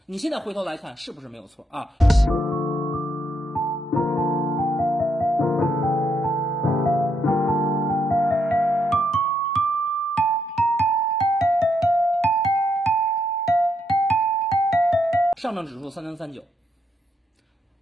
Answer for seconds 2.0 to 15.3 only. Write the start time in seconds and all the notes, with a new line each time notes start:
Already playing: D3 G3 A#3 F4 A#4 F5
2.10 G1, kick, cross-stick, open hi-hat
2.27 D3 F3 A3 D6
2.33 F4 A4
2.51 C#6
2.93 D6
3.55 A5
3.92 D3 F3 A#3 A#5
3.98 F4 A#4
4.17 A5
4.58 G5
4.79 F5
5.00 E5
5.20 F5
5.39 D3 F3 A#3 F4 A#4
5.58 C#3 E3 A3 A5
5.64 E4 A4
5.83 G5
6.24 A5
6.63 C#3 E3 A3 E4 G4
6.86 F5
7.24 D3 G3 A#3 G5
7.29 F4 A#4
7.48 A5
7.90 G5
8.11 F5
8.31 E5
8.51 F5
8.92 D6
9.13 C#6
9.56 D6
10.17 A5
10.58 A#5
10.79 A5
11.20 G5
11.41 F5
11.62 E5
11.82 F5
12.24 A5
12.45 G5
12.86 A5
13.48 F5
13.90 G5
14.10 A5
14.52 G5
14.73 F5
14.93 E5
15.13 F5